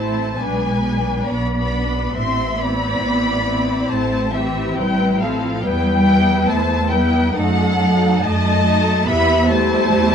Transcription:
Already playing: A1 A3 C4 E4 C5 A5
0.39 B1 G#3 B3 D4 B4 G#5
0.84 B3 D4
1.27 B1 B3 D5 B5
1.71 B3 D4
2.14 A1 C4 E5 C6
2.57 B3 C4 E4 D5 B5
3.01 A1
3.46 C4 E4
3.89 A1 A3 C5 A5
4.33 E3 C4 E4 G4 E5
4.76 A1 G3 B4 G5
5.20 F3 C4 E4 A4 F5
5.62 E2 G3 B3 E4 B4 G5
6.07 B3 E4
6.48 E2 A3 C5 A5
6.91 G3 B3 E4 B4 G5
7.34 F#2 F#3 A3 D#4 A4 F#5
7.79 A3 D#4
8.21 F#2 A3 D#5 A5
8.65 A3 D#4
9.06 E2 G3 B3 E4 E5 B5
9.49 G3 A3 E4 C5 A5
9.93 E2

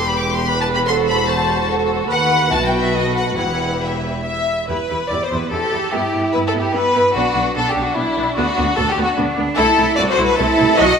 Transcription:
Already playing: E1 E2 G4 B4
0.05 G4 B5
0.18 D6
0.33 C6
0.47 B4 B5
0.61 A5
0.74 B5
0.87 F#4 A4 C5 C6
1.07 B5
1.27 C5 A5
1.68 A4
2.09 D#2 B4 F#5
2.50 B1 B2 E4 F#4 A5
2.65 G5
2.79 E5
2.92 A4 D#5
3.15 F#5
3.36 E1 E2 E4 G4 F#5
3.82 E5
4.24 E5
4.68 E2 E4 G4 B4
4.89 E2 E4 G4
5.10 E2 B3 E4 G4 D5
5.24 C5
5.32 E2 E4 G4
5.37 B4
5.51 E2 E4 G4 A4
5.72 E2 E4 G4
5.91 G2 B3 E4 G4
6.13 G2 B3 E4
6.32 G2 B3 E4 B4
6.46 A4
6.54 G2 B3 E4
6.60 G4
6.73 G2 B3 E4 B4
6.95 G2 B3 E4
7.14 B1 B3 D4 F#4
7.35 B1 B3 D4
7.55 B1 B3 D4 A4
7.69 G4
7.76 B1 B3 D4
7.82 F#4
7.96 B1 B3 D4 E4
8.17 B1 B3 D4
8.36 D2 B3 D4 F#4
8.57 D2 B3 D4
8.77 D2 B3 D4 F#4 A4
8.91 G4
8.97 D2 B3 D4
9.03 F#4
9.17 D2 B3 D4
9.36 D2 B3 D4
9.56 C2 A3 E4 A4
9.77 C2 A3 E4
9.96 C2 A3 E4 F#4 D5
10.11 C5
10.17 C2 A3 E4
10.24 B4
10.37 C2 A3 E4 A4
10.58 C2 A3 E4
10.78 B1 F#3 F#4 D#5

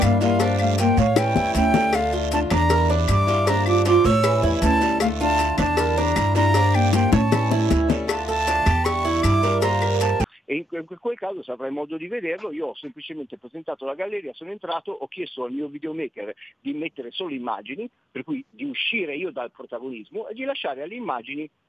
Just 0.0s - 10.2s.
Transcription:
Already playing: D4
0.01 G2 D3 G3 A#3 D4 E4 F5, cowbell, short guiro, claves, maracas
0.21 G3 A#3 D4 E4 F4 F5, short guiro, maracas
0.39 D3 F3 A#3 D4 G4, cowbell, long guiro, maracas
0.59 A3 F5, claves, maracas
0.78 F3 A#3 D4 F4 G4 G5, cowbell, short guiro, maracas
0.97 A2 A3 C#5 F5, muted steel-string acoustic guitar stroke, short guiro, maracas
1.16 E3 G3 C#4 E4 G5, cowbell, high bongo, long guiro, claves, maracas
1.36 E2 E4, low bongo, maracas
1.55 D2 E3 G3 C#4 E4 G5, cowbell, short guiro, maracas
1.74 G3 C#4 E4 A4, low bongo, short guiro, maracas
1.93 D3 A3 D4 F4 F5, cowbell, long guiro, claves, maracas
2.12 F4, maracas
2.32 D3 A3 D4 F4 A5, cowbell, short guiro, maracas
2.50 E2 D4 A#5, muted steel-string acoustic guitar stroke, cowbell, short guiro, claves, maracas
2.70 D3 G3 D4 E4 A#4, cowbell, long guiro, maracas
2.89 D4, maracas
3.08 G2 D3 G3 D4 E4 G4 D6, cowbell, short guiro, claves, maracas
3.27 G3 D4 E4 F4, short guiro, maracas
3.47 D3 F3 A#3 D4 G4 A#5, cowbell, long guiro, maracas
3.66 F4 D6, claves, maracas
3.85 F3 A#3 D4 F4 G4 D6, cowbell, short guiro, maracas
4.04 A2 G4 C#5 E6, muted steel-string acoustic guitar stroke, short guiro, maracas
4.23 E3 G3 C#4 E4, cowbell, long guiro, claves, maracas
4.43 E2 E4, maracas
4.62 D2 E3 G3 C#4 E4 A5, cowbell, short guiro, maracas
4.81 G3 C#4 E4 A4, short guiro, maracas
5.00 D3 A3 D4 F4 F5, cowbell, long guiro, claves, maracas
5.20 D4 F4 A5, maracas
5.39 D3 A3 D4 F4, cowbell, short guiro, maracas
5.58 E2 D4 A5, muted steel-string acoustic guitar stroke, cowbell, short guiro, claves, maracas
5.76 D3 G3 D4 E4 A#4, cowbell, long guiro, maracas
5.97 D4 A#5, maracas
6.15 G2 D3 G3 D4 E4, cowbell, short guiro, claves, maracas
6.35 G3 D4 E4 F4 A#5, short guiro, maracas
6.54 D3 F3 A#3 D4 G4, cowbell, long guiro, maracas
6.74 A#3 G5, claves, maracas
6.92 F3 A#3 D4 F4 G4 G5, cowbell, high bongo, short guiro, maracas
7.12 A2 C#4 C#5 A5, muted steel-string acoustic guitar stroke, high bongo, short guiro, maracas
7.32 E3 G3 C#4 E4, cowbell, low bongo, long guiro, claves, maracas
7.51 E4, low bongo, maracas
7.70 D2 E3 G3 C#4 E4, cowbell, low bongo, short guiro, maracas
7.88 G3 C#4 E4 A4, low bongo, short guiro, maracas
8.07 D3 A3 D4 F4 A5, cowbell, long guiro, claves, maracas
8.28 A4 A5, maracas
8.47 D3 A3 D4 F4, cowbell, short guiro, maracas
8.66 E2 G4, muted steel-string acoustic guitar stroke, cowbell, short guiro, claves, maracas
8.85 D3 G3 D4 E4 C#6, cowbell, long guiro, maracas
9.05 E4, maracas
9.22 G2 D3 G3 D4 E4 D6, cowbell, short guiro, claves, maracas
9.43 G3 D4 E4 A#4, short guiro, maracas
9.61 D3 F3 A#3 D4 F4 G4 A#5, cowbell, long guiro, maracas
9.81 A#4, claves, maracas
10.00 F3 A#3 D4 G4 A5, cowbell, short guiro, maracas
10.20 A2 A4 G5, muted steel-string acoustic guitar stroke, short guiro, maracas

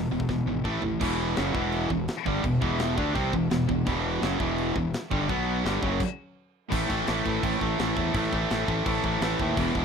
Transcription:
0.12 E1 E2 B2
0.20 kick
0.29 E1 E2 B2, kick, snare
0.46 G#1 E2 B2
0.64 A1 A2 E3 A3, kick
0.82 A1 A2 E3, floor tom
1.01 E1 E2 B2 E3 B3 G4 E5, kick, crash
1.36 F#1 F#2 C#3 F#3, snare, crash
1.54 E1 E2 B2 E3, kick
1.72 crash
1.90 E1 E2 B2, kick
2.08 snare, crash
2.26 G1 G2 D3 G3, kick
2.44 E1 E2 B2, kick, crash
2.62 E1 E2 B2 E3, kick
2.79 snare, crash
2.97 D2 D3 A3 D4, kick
3.14 C2 C3 G3 C4, kick, crash
3.33 E1 E2 B2, kick
3.51 E1 E2 B2, snare, crash
3.68 E1 E2 B2, kick
3.87 E1 E2 B2 E3, kick, crash
4.22 F#1 F#2 C#3 F#3, snare, crash
4.40 E1 E2 B2 E3, kick
4.58 crash
4.76 E1 E2 B2, kick
4.94 snare, crash
5.11 G1 G2 D3 G3, kick
5.29 B1 B2 F#3 B3 B4 F#5, kick, crash
5.64 G1 G2 D3 G3 E4 G5, snare, crash
5.82 F#1 F#2 C#3 F#3 C#4 C#5 F#5, kick
6.00 kick, crash
6.70 A1 A2 E3 A3 E4 C5 E5, kick, crash
6.88 A1 A2 E3 A3, kick, crash
7.07 A1 A2 E3 A3, snare, crash
7.25 A1 A2 E3 A3, kick, crash
7.43 A1 A2 E3 A3, kick, crash
7.61 A1 A2 E3 A3, kick, crash
7.79 A1 A2 E3 A3, snare, crash
7.96 E2 A2 E3 A3, kick, crash
8.14 A1 A2 E3 A3, kick, crash
8.33 A1 A2 E3 A3, kick, crash
8.50 A1 A2 E3 A3, snare, crash
8.68 A1 A2 E3 A3, kick, crash
8.86 A1 A2 E3 A3, kick, crash
9.03 A1 A2 E3 A3, kick, crash
9.21 A1 A2 E3 A3, snare, crash
9.39 D#2 A2 E3 A3, kick, crash
9.57 E1 E2 B2 E3 G3 B4, kick, crash
9.75 E1 E2 B2 E3, kick, crash

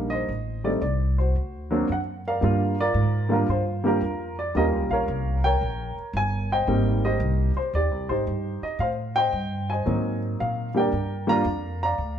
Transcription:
Already playing: A#1 G3 A#3 D4 D#4
0.10 C5 D#5
0.29 A1
0.64 G3 A3 C4 D#4 D5
0.82 C2 D5
1.18 F#4 C5
1.36 D2
1.71 F#3 A#3 C4 D4
1.89 F#2 F#5
2.28 A#4 D5 F5
2.41 G2 G3 A#3 D4 F4
2.80 F4 A#4 D5
2.94 G#2
3.29 G3 A#3 D4 F4
3.33 A#4
3.49 G2 F4 C5
3.84 G3 A#3 D4 G4 A#4
3.88 F4
4.01 F2
4.39 D5
4.55 D#2 G3 A#3 C#4 F4 G4 A#4 D#5
4.73 C#2
4.89 A#1 A#4 C#5 F5
5.08 C2
5.44 A#4 C#5 G5
5.61 A#1
5.97 muted upright bass stroke
6.13 G1 G#5
6.52 C5 D#5 G5
6.67 G#1 G3 A#3 C4 D#4
7.05 G4 C5 D#5
7.20 C2
7.56 C5, muted upright bass stroke
7.73 D#2 G4 D5
7.91 C2
8.09 G#1 D#4 G4 C5
8.27 G2
8.62 D#5, muted upright bass stroke
8.79 A2 C5 F5
9.16 C5 D#5 G5
9.32 G2
9.70 C5 D#5 G#5
9.86 G#2 F#3 A#3 C4 D#4
10.40 A#2 F5
10.74 G3 A#3 D4 G4 G5
10.79 A#4 D5
10.92 G2
11.27 G3 A#3 D4 F4 A#5
11.31 D5 F5
11.44 F2
11.83 D5 F5 A#5
11.98 D2

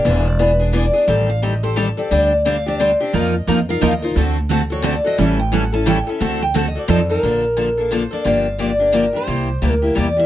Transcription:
0.05 E1 E3 B3 D4 G#4 E5
0.28 D5
0.39 E3 B3 D4 G#4 B4
0.59 B3 D4 G#4
0.73 E3 B3 D4 G#4 D5
0.93 B3 D4 G#4
1.07 A1 D#3 G3 C4 G4 A4
1.30 F5
1.42 D#3 G3 C4 G4 A4 D#5
1.63 C4 G4 A4 C5
1.76 D#3 G3 C4 G4 A4
1.97 C4 G4 A4 D5
2.11 D2 D3 G3 C4 D4 G4
2.45 D3 G3 C4 D4 G4 F5
2.66 C4 D4 G4 D5
2.80 D3 G3 C4 D4 G4 C5
3.00 C4 D4 G4
3.13 F2 F3 A#3 D#4 F4 A#4 D#5
3.47 F2 F3 A#3 D#4 F4 A#4
3.69 D#4 F4 A#4 F5
3.81 D#2 F3 A#3 D#4 F4 A#4 D#5
4.02 D#4 F4 A#4 C5
4.16 D2 D3 A3 C4 F#4 A4
4.50 D3 A3 C4 F#4 A4
4.70 C4 F#4 A4 C#5
4.82 D3 A3 C4 F#4 A4 D5
5.04 C4 F#4 A4 D#5
5.18 A1 E3 G3 C#4 E4 A4 E5
5.39 G5
5.52 E3 G3 C#4 E4 A4 F#5
5.73 C#4 E4 A4 A5
5.86 E3 G3 C#4 E4 A4 G5
6.07 C#4 E4 A4 E5
6.20 D2 D3 A3 C4 F#4 A4 F#5
6.42 G5
6.54 D3 A3 C4 F#4 A4 F#5
6.68 D#5
6.75 C4 F#4 A4 D5
6.88 F2 F3 C4 D#4 A4 D#5
7.09 C4 D#4 A4 A#4
7.23 A#1 D3 F3 A#3 D4 A4
7.57 D3 F3 A#3 D4 A4
7.77 A#3 D4 A4
7.91 D3 F3 A#3 D4 A4 C5
8.11 A#3 D4 A4 D5
8.24 G1 D3 F3 A#3 D4 G4 F5
8.58 D3 F3 A#3 D4 G4 D5
8.79 A#3 D4 G4
8.92 D3 F3 A#3 D4 G4 A#4
9.13 A#3 D4 G4 C5
9.27 C2 C3 G3 A#3 E4 G4
9.62 D2 C3 G3 A#3 E4 G4
9.71 A#4
9.82 A#3 E4 G4
9.95 E2 C3 G3 A#3 E4 G4
10.00 D5
10.16 A#3 E4 G4 E5

